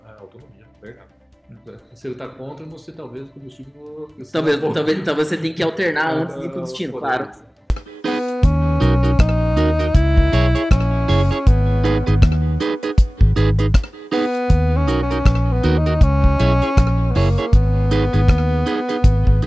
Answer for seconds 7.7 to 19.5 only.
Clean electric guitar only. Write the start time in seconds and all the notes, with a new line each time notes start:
8.04 D#4 G#4 B4
8.80 D#4 F#4 A#4
9.03 D#4 F#4 A#4
9.57 D#4 F#4 A#4
9.79 D#4 F#4 A#4
10.33 E4 G#4 C#5
10.55 E4 G#4 C#5
11.08 E4 G#4 C#5
11.31 E4 G#4 C#5
11.84 D#4 G#4 B4
12.07 D#4 G#4 B4
12.60 D#4 G#4 B4
12.83 D#4 G#4 B4
13.36 D#4 G#4 B4
13.59 D#4 G#4 B4
14.12 D#4 G#4 B4
14.88 D#4 F#4 A#4
15.11 D#4 F#4 A#4
15.64 D#4 F#4 A#4
15.86 D#4 F#4 A#4
16.40 E4 G#4 C#5
16.62 E4 G#4 C#5
17.16 E4 G#4 C#5
17.38 E4 G#4 C#5
17.91 D#4 G#4 B4
18.13 D#4 G#4 B4
18.66 D#4 G#4 B4
18.89 D#4 G#4 B4
19.43 D#4 G#4 B4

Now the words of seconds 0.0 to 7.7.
É, autonomia, verdade. Se ele está contra, você talvez o combustível. Talvez, tá talvez, talvez você tenha que alternar antes de ir pro destino, claro.